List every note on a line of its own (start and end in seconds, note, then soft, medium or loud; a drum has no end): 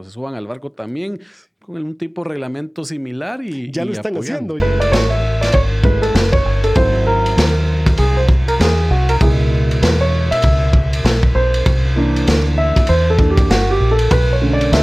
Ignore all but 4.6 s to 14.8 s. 4.60 4.89 F#1 medium
4.60 5.19 G#3 medium
4.60 5.19 A3 medium
4.60 5.20 E4 medium
4.60 4.81 B4 medium
4.80 4.93 D5 medium
4.80 ride soft
4.92 5.51 A1 medium
4.92 5.11 C#5 medium
4.92 snare loud
4.92 hi-hat pedal medium
4.92 ride medium
5.10 5.42 E5 medium
5.41 5.54 D5 medium
5.41 snare soft
5.41 ride medium
5.52 6.12 G#1 medium
5.52 5.60 C#5 medium
5.52 kick medium
5.52 ride medium
5.83 6.12 G#3 medium
5.83 6.12 A3 soft
5.83 6.12 E4 soft
5.83 6.04 B4 medium
5.83 kick medium
6.02 6.15 A4 medium
6.02 ride soft
6.15 6.44 F#1 loud
6.15 6.34 B4 medium
6.15 snare loud
6.15 hi-hat pedal medium
6.15 ride medium
6.32 6.61 C#5 medium
6.32 kick medium
6.45 6.75 G1 medium
6.64 6.75 A4 medium
6.64 ride soft
6.76 7.34 G#1 loud
6.76 9.17 F#3 medium
6.76 9.17 C4 medium
6.76 9.17 E4 medium
6.76 7.08 C5 loud
6.76 kick loud
6.76 ride medium
7.07 8.01 A#4 medium
7.26 ride soft
7.37 7.96 D#2 loud
7.37 snare loud
7.37 hi-hat pedal soft
7.37 ride medium
7.86 kick loud
7.86 ride medium
7.97 8.57 C2 medium
7.97 8.16 G#4 medium
7.97 ride medium
8.17 8.24 C5 medium
8.29 kick medium
8.48 8.53 A#4 medium
8.48 ride soft
8.60 8.89 E2 medium
8.60 8.89 G#4 medium
8.60 snare loud
8.60 hi-hat pedal soft
8.60 ride medium
8.90 9.20 C2 medium
8.90 9.10 F#4 medium
9.09 9.14 A#4 medium
9.09 ride medium
9.21 9.79 C#2 loud
9.21 11.62 B2 medium
9.21 11.62 G#3 medium
9.21 11.63 E4 medium
9.21 9.29 G#4 medium
9.21 kick loud
9.21 ride medium
9.71 ride soft
9.82 10.29 E2 medium
9.82 10.00 B4 medium
9.82 snare loud
9.82 hi-hat pedal medium
9.82 ride medium
10.01 10.29 C#5 medium
10.31 11.38 E5 loud
10.31 muted fingered electric bass stroke soft
10.31 ride medium
10.42 11.02 C#2 loud
10.42 kick medium
10.42 ride medium
10.73 kick medium
10.93 ride medium
11.04 11.34 B1 medium
11.04 snare loud
11.04 hi-hat pedal medium
11.04 ride medium
11.23 kick medium
11.35 11.64 B1 medium
11.35 12.23 C5 medium
11.54 ride soft
11.66 12.24 C2 loud
11.66 kick loud
11.66 ride medium
11.96 12.84 E3 medium
11.96 12.85 A#3 medium
11.96 12.85 D4 medium
12.16 ride soft
12.28 12.74 D2 medium
12.28 snare loud
12.28 hi-hat pedal medium
12.28 ride medium
12.58 12.89 E5 loud
12.76 kick loud
12.76 ride medium
12.87 13.47 E2 medium
12.87 13.08 C5 loud
12.87 ride medium
13.10 13.31 A4 medium
13.19 13.47 E3 soft
13.19 13.47 A#3 soft
13.19 13.47 D4 medium
13.19 kick medium
13.30 13.49 G4 medium
13.37 kick medium
13.37 ride medium
13.50 13.79 G1 medium
13.50 13.71 F#4 medium
13.50 snare medium
13.50 hi-hat pedal soft
13.50 ride medium
13.71 13.89 G4 medium
13.80 14.09 A#1 medium
13.91 14.12 A4 medium
13.99 ride medium
14.11 14.69 B1 loud
14.11 14.33 B4 medium
14.11 kick loud
14.11 ride medium
14.33 14.53 C#5 medium
14.42 14.82 D3 medium
14.42 14.82 A3 soft
14.42 14.82 C#4 medium
14.53 14.74 D5 medium
14.61 ride soft
14.72 14.82 D2 medium
14.72 14.82 E5 medium
14.72 snare loud
14.72 hi-hat pedal medium
14.72 ride medium